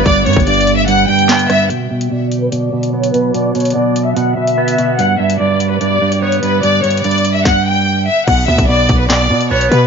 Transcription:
0.00 1.66 D3 medium
0.00 1.67 G3 medium
0.00 0.67 B3 medium
0.00 1.67 B3 medium
0.00 1.67 G4 medium
0.06 0.28 G1 loud
0.06 0.25 G2 loud
0.06 0.24 D5 loud
0.06 kick loud
0.06 closed hi-hat medium
0.26 0.46 G2 medium
0.26 0.36 G2 loud
0.26 0.45 C#5 medium
0.26 closed hi-hat medium
0.33 1.06 G1 loud
0.33 kick loud
0.33 closed hi-hat medium
0.40 closed hi-hat medium
0.47 0.87 G2 medium
0.47 0.76 D5 medium
0.47 closed hi-hat medium
0.54 closed hi-hat medium
0.61 closed hi-hat medium
0.67 closed hi-hat medium
0.78 0.87 E5 medium
0.88 1.07 G2 medium
0.88 1.07 F#5 medium
0.88 closed hi-hat medium
1.08 1.48 G2 medium
1.08 1.47 G5 medium
1.19 closed hi-hat medium
1.29 1.70 B3 medium
1.29 snare loud
1.29 clap loud
1.39 closed hi-hat medium
1.49 1.70 G2 medium
1.49 1.68 E5 medium
1.49 cross-stick loud
1.49 closed hi-hat medium
1.70 1.89 B2 medium
1.70 7.41 D3 medium
1.70 4.96 F#3 medium
1.70 7.41 B3 medium
1.70 4.96 F#4 medium
1.70 1.89 F#5 medium
1.70 closed hi-hat medium
1.90 2.10 B2 medium
1.90 2.09 E5 medium
2.01 closed hi-hat medium
2.11 2.51 B2 medium
2.11 2.40 D5 medium
2.32 closed hi-hat medium
2.42 2.51 B4 medium
2.52 2.72 B2 medium
2.52 2.91 D5 medium
2.52 closed hi-hat medium
2.73 3.13 B2 medium
2.83 closed hi-hat medium
2.93 3.96 B3 medium
2.93 3.12 C#5 medium
3.04 closed hi-hat medium
3.14 3.33 B2 medium
3.14 3.32 B4 medium
3.14 closed hi-hat medium
3.34 3.54 B2 medium
3.34 3.53 D5 medium
3.34 closed hi-hat medium
3.55 3.74 B2 medium
3.55 3.74 C#5 medium
3.55 closed hi-hat soft
3.60 closed hi-hat medium
3.65 closed hi-hat medium
3.70 closed hi-hat medium
3.76 4.15 B2 medium
3.76 4.05 D5 medium
3.96 closed hi-hat medium
4.06 4.16 E5 medium
4.16 4.36 B2 loud
4.16 4.35 F#5 medium
4.16 closed hi-hat medium
4.37 4.77 B2 medium
4.37 4.95 E5 medium
4.47 closed hi-hat medium
4.58 4.99 B3 medium
4.68 closed hi-hat medium
4.78 4.99 B2 medium
4.78 closed hi-hat medium
4.99 5.18 G2 medium
4.99 7.43 G3 medium
4.99 7.43 G4 medium
4.99 5.17 F#5 loud
4.99 closed hi-hat medium
5.19 5.39 G2 medium
5.19 5.38 E5 medium
5.30 closed hi-hat medium
5.40 5.80 G2 medium
5.40 5.69 D5 medium
5.60 closed hi-hat medium
5.71 5.80 B4 medium
5.81 6.00 G2 medium
5.81 6.20 D5 medium
5.81 closed hi-hat medium
6.02 6.41 G2 medium
6.12 closed hi-hat medium
6.22 7.25 B3 medium
6.22 6.41 C#5 medium
6.32 closed hi-hat medium
6.43 6.62 G2 medium
6.43 6.61 B4 medium
6.43 closed hi-hat medium
6.63 6.83 G2 loud
6.63 6.82 D5 loud
6.63 closed hi-hat medium
6.84 7.03 G2 medium
6.84 7.02 C#5 medium
6.84 closed hi-hat medium
6.91 closed hi-hat medium
6.97 closed hi-hat medium
7.04 8.07 G2 medium
7.04 7.33 D5 medium
7.04 closed hi-hat medium
7.11 closed hi-hat medium
7.18 closed hi-hat medium
7.25 closed hi-hat medium
7.35 7.45 E5 medium
7.45 7.64 F#5 medium
7.45 kick loud
7.45 snare medium
7.66 8.05 G5 medium
8.07 8.26 E5 medium
8.28 8.47 B1 loud
8.28 8.47 B2 medium
8.28 8.46 F#5 loud
8.28 kick loud
8.28 closed hi-hat medium
8.28 crash medium
8.48 8.58 D2 loud
8.48 8.68 B2 medium
8.48 8.67 E5 medium
8.58 8.88 B1 loud
8.58 kick loud
8.58 closed hi-hat medium
8.69 9.09 B2 medium
8.69 8.98 D5 medium
8.89 9.32 B1 loud
8.89 kick medium
8.89 closed hi-hat medium
8.99 9.09 B4 medium
9.10 9.29 B2 medium
9.10 9.48 D5 medium
9.10 snare loud
9.10 clap medium
9.10 closed hi-hat medium
9.30 9.70 B2 medium
9.30 9.52 B2 loud
9.41 closed hi-hat medium
9.51 9.70 B1 loud
9.51 9.87 B3 medium
9.51 9.69 C#5 medium
9.61 closed hi-hat medium
9.71 9.87 B2 medium
9.71 9.87 B2 loud
9.71 9.87 B4 medium
9.71 closed hi-hat medium

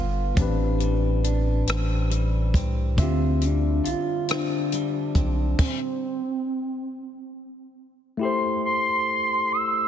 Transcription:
0.00 0.33 G1 medium
0.00 0.31 G3 medium
0.00 0.40 G3 medium
0.00 1.67 B3 medium
0.00 0.32 D4 medium
0.00 0.33 F4 medium
0.00 0.37 F4 medium
0.00 0.34 A4 medium
0.00 0.83 A4 medium
0.00 0.35 B4 medium
0.35 1.64 A1 loud
0.35 2.93 A2 medium
0.35 2.98 A2 medium
0.35 2.93 E3 medium
0.35 2.94 C4 medium
0.35 1.24 D4 medium
0.35 kick loud
0.35 closed hi-hat medium
0.39 2.95 D4 medium
0.39 2.96 G4 medium
0.39 2.96 B4 medium
0.80 2.10 G3 medium
0.80 closed hi-hat soft
1.24 2.99 D4 medium
1.24 closed hi-hat soft
1.67 2.56 A1 loud
1.67 2.55 C4 medium
1.67 cross-stick loud
1.67 closed hi-hat medium
2.10 3.41 G3 medium
2.10 closed hi-hat soft
2.54 3.00 C2 medium
2.54 4.29 C4 soft
2.54 kick medium
2.54 closed hi-hat soft
2.96 3.81 D2 medium
2.96 5.53 D3 medium
2.96 6.18 D3 medium
2.96 5.54 C4 medium
2.96 3.83 F4 medium
2.96 5.55 E5 medium
2.96 kick loud
2.96 closed hi-hat medium
3.01 3.45 C4 medium
3.01 5.56 F4 medium
3.01 5.57 G4 medium
3.42 4.72 G3 medium
3.42 3.89 D4 loud
3.42 closed hi-hat soft
3.84 3.95 B1 soft
3.84 5.67 F4 medium
3.84 4.32 F4 loud
3.84 closed hi-hat soft
4.29 5.15 C4 medium
4.29 5.62 D4 loud
4.29 cross-stick medium
4.29 closed hi-hat medium
4.72 6.18 G3 medium
4.72 closed hi-hat soft
5.15 5.55 B1 medium
5.15 6.18 C4 soft
5.15 kick medium
5.15 closed hi-hat soft
5.59 7.33 C4 medium
5.59 kick medium
5.59 crash medium
8.17 9.88 A3 medium
8.17 9.88 E4 medium
8.17 9.88 G4 medium
8.22 9.88 A4 medium
8.22 9.88 C5 medium
8.22 8.61 C6 medium
8.65 9.54 C6 loud
9.52 9.88 E6 loud

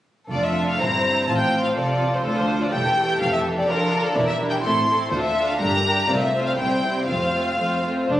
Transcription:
0.31 0.77 F1 soft
0.31 0.77 F2 soft
0.31 0.78 A3 soft
0.31 0.78 D4 soft
0.31 0.77 F4 soft
0.31 0.77 A4 soft
0.31 0.43 D5 medium
0.45 0.69 E5 soft
0.70 0.81 F5 soft
0.80 1.26 G1 soft
0.80 1.28 G2 soft
0.80 1.29 G3 soft
0.80 2.25 C4 soft
0.80 1.28 E4 soft
0.80 1.28 C5 soft
0.80 1.29 A#5 medium
1.28 1.74 A1 soft
1.28 1.76 A2 soft
1.28 2.74 F3 soft
1.28 1.76 F4 soft
1.28 1.77 C5 soft
1.28 1.40 A5 medium
1.38 1.63 G5 medium
1.64 1.69 F5 medium
1.76 2.25 C3 soft
1.76 2.24 F4 soft
1.76 2.24 A4 soft
1.76 2.12 D5 medium
2.14 2.26 C5 soft
2.25 2.72 D2 soft
2.25 2.70 D2 soft
2.25 2.73 D4 soft
2.25 2.73 F4 soft
2.25 2.37 A4 medium
2.25 2.73 A4 soft
2.36 2.61 C5 medium
2.62 2.74 D5 soft
2.73 3.18 E1 soft
2.73 3.21 E2 soft
2.73 3.69 E3 soft
2.73 3.67 A3 soft
2.73 2.98 G4 soft
2.73 3.68 A4 soft
2.73 3.21 G5 medium
2.99 3.69 G4 soft
3.20 3.66 F1 soft
3.20 3.68 F2 medium
3.20 3.33 F5 medium
3.33 3.41 E5 medium
3.58 3.69 D5 medium
3.68 4.17 D3 soft
3.68 4.16 F3 medium
3.68 4.16 D4 soft
3.68 4.17 F4 soft
3.68 4.17 A4 soft
3.68 4.05 A#4 medium
4.04 4.17 A4 medium
4.15 4.57 E1 medium
4.15 4.57 E2 medium
4.15 4.40 G3 soft
4.15 4.40 D4 soft
4.15 4.40 E4 soft
4.15 4.40 A#4 medium
4.15 4.28 D5 medium
4.27 4.35 E5 medium
4.41 4.65 G3 soft
4.41 4.64 D4 soft
4.41 4.64 E4 soft
4.41 4.65 A#4 soft
4.50 4.56 G5 medium
4.62 5.05 A1 medium
4.62 5.05 A2 medium
4.62 4.88 A3 soft
4.62 4.88 C4 soft
4.62 4.88 E4 soft
4.62 4.88 A4 soft
4.62 5.10 C6 medium
4.89 5.11 A3 medium
4.89 5.13 C4 soft
4.89 5.12 E4 soft
4.89 5.12 A4 soft
5.11 5.53 D2 medium
5.11 5.36 A3 soft
5.11 5.36 D4 soft
5.11 5.36 F4 soft
5.11 5.36 A4 soft
5.11 5.24 C5 medium
5.22 5.47 E5 medium
5.37 5.60 A3 soft
5.37 5.59 D4 soft
5.37 5.61 F4 soft
5.37 5.61 A4 soft
5.48 5.61 F5 medium
5.59 6.01 G1 medium
5.59 6.01 G2 medium
5.59 5.84 G3 soft
5.59 5.84 D4 soft
5.59 5.85 G4 soft
5.59 5.85 A#4 soft
5.59 6.08 A#5 medium
5.85 6.09 G3 soft
5.85 6.09 D4 soft
5.85 6.10 G4 soft
5.85 6.10 A#4 soft
6.08 6.51 C2 medium
6.08 6.51 C3 medium
6.08 6.33 A3 soft
6.08 6.33 C4 soft
6.08 6.33 F4 soft
6.08 6.34 C5 soft
6.08 6.21 D5 medium
6.21 6.46 E5 medium
6.34 6.59 A3 soft
6.34 6.57 C4 soft
6.34 6.59 F4 soft
6.34 6.58 C5 soft
6.46 6.51 F5 medium
6.57 7.01 C2 soft
6.57 7.01 C3 medium
6.57 6.84 G3 soft
6.57 6.83 C4 soft
6.57 6.83 E4 soft
6.57 6.83 C5 soft
6.57 7.07 G5 medium
6.84 7.09 G3 soft
6.84 7.09 C4 soft
6.84 7.09 E4 soft
6.84 7.07 C5 soft
7.08 7.51 F1 soft
7.08 7.52 F2 soft
7.08 7.34 A3 soft
7.08 7.34 C4 soft
7.08 7.33 F4 soft
7.08 7.33 C5 soft
7.08 7.83 F5 soft
7.34 7.58 A3 soft
7.34 7.58 C4 soft
7.34 7.58 F4 soft
7.34 7.58 C5 soft
7.59 8.02 F2 soft
7.59 7.84 A3 soft
7.59 7.84 C4 soft
7.59 7.84 F4 soft
7.59 7.84 C5 soft
7.85 8.08 A3 soft
7.85 8.10 C4 soft
7.85 8.10 F4 soft
7.85 8.10 C5 soft
8.08 8.20 F1 soft
8.08 8.20 F3 soft
8.08 8.20 A3 soft
8.08 8.20 D4 medium
8.08 8.20 C5 soft

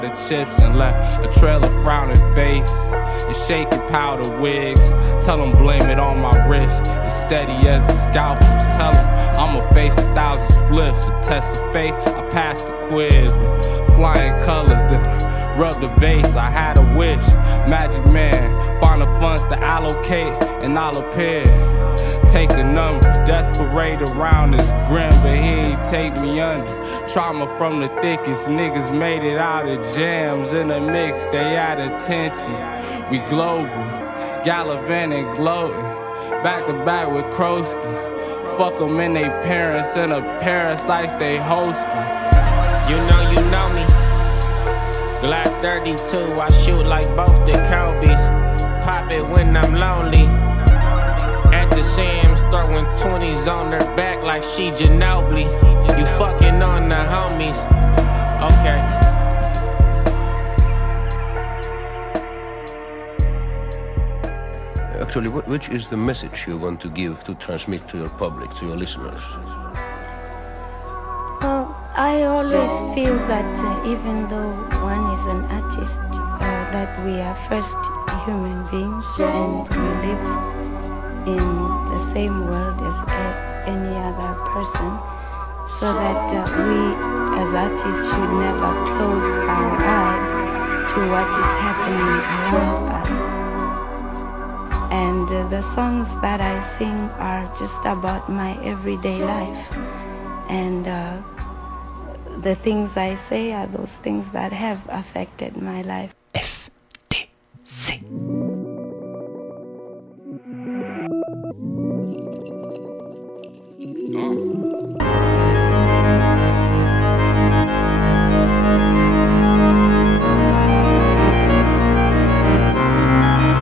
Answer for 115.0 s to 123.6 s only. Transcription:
115.03 117.60 G#1 medium
115.03 117.60 G#2 medium
115.03 115.18 C5 medium
115.20 115.35 D#4 medium
115.36 115.51 D#3 medium
115.54 115.68 G#5 medium
115.70 115.84 G#3 soft
115.70 115.84 D#5 medium
115.86 116.00 D#4 medium
115.86 116.00 C5 medium
116.02 116.16 G#3 medium
116.02 116.17 D#4 medium
116.19 116.33 D#4 medium
116.19 116.33 G#5 medium
116.35 116.49 D#3 medium
116.35 116.49 C5 medium
116.51 116.66 D#4 medium
116.68 116.82 D#3 medium
116.85 116.99 G#5 medium
117.01 117.15 G#3 medium
117.01 117.15 D#5 medium
117.17 117.31 D#4 medium
117.17 117.31 C5 medium
117.33 117.47 G#3 medium
117.33 117.47 D#4 medium
117.50 117.63 D#4 medium
117.50 117.63 G#5 medium
117.65 120.16 G#1 medium
117.65 120.16 G#2 medium
117.65 117.80 C5 medium
117.81 117.95 D#4 medium
117.98 118.12 D#3 medium
118.13 118.27 G#5 loud
118.29 118.43 D#4 medium
118.29 118.44 D#5 medium
118.46 118.60 C5 medium
118.62 118.76 G#3 medium
118.62 118.76 D#4 medium
118.77 118.91 G#5 medium
118.94 119.07 D#3 medium
118.94 119.07 C5 medium
119.10 119.23 D#4 medium
119.25 119.39 D#3 medium
119.41 119.55 G#5 medium
119.56 119.70 D#4 medium
119.56 119.70 D#5 medium
119.73 119.86 C5 medium
119.88 120.02 G#3 medium
119.88 120.02 D#4 medium
120.04 120.17 G#5 medium
120.19 122.69 A#1 medium
120.19 122.69 A#2 medium
120.19 120.34 C#5 medium
120.36 120.50 D#4 medium
120.51 120.65 A#3 medium
120.67 120.81 G5 medium
120.83 120.97 D#4 medium
120.83 120.97 D#5 medium
120.98 121.13 C#5 medium
121.15 121.29 G3 medium
121.15 121.29 D#4 medium
121.31 121.45 G5 medium
121.48 121.61 A#3 medium
121.48 121.61 C#5 medium
121.63 121.77 D#4 medium
121.79 121.92 A#3 medium
121.95 122.08 G5 medium
122.11 122.24 D#4 medium
122.11 122.24 D#5 medium
122.27 122.41 C#5 medium
122.42 122.56 G3 medium
122.42 122.55 D#4 medium
122.58 122.71 G5 medium
122.74 123.61 C2 medium
122.74 123.61 C3 medium
122.74 122.87 C5 medium
122.90 123.03 D#4 medium
123.07 123.20 C4 medium
123.21 123.35 G#5 loud
123.38 123.51 D#4 medium
123.38 123.51 D#5 medium
123.54 123.61 C5 medium

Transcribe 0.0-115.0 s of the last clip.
the chips and left a trail of frowning face and shaking powder wigs. Tell them blame it on my wrist. It's steady as the scalpels. Tell them I'ma face a thousand splits. A test of faith, I passed the quiz with flying colors. Then rub the vase, I had a wish. Magic man, find the funds to allocate, and I'll appear. Take the number, death parade around is grim, but he ain't take me under. Trauma from the thickest, niggas made it out of jams. In the mix, they at attention. We global, gallivanting, gloating. Back to back with Krosky. Fuck them and they parents and the parasites they hosting. You know, you know me. Glock 32, I shoot like both the Kobe's. Pop it when I'm lonely. At the Sam's, throwing 20s on her back like she Ginobili. You fucking on the homies. Okay. Actually, which is the message you want to give, to transmit to your public, to your listeners? I always feel that uh, even though one is an artist, uh, that we are first human beings and we live in the same world as any other person. So that uh, we as artists should never close our eyes to what is happening around us. And uh, the songs that I sing are just about my everyday life. And uh, the things I say are those things that have affected my life. C.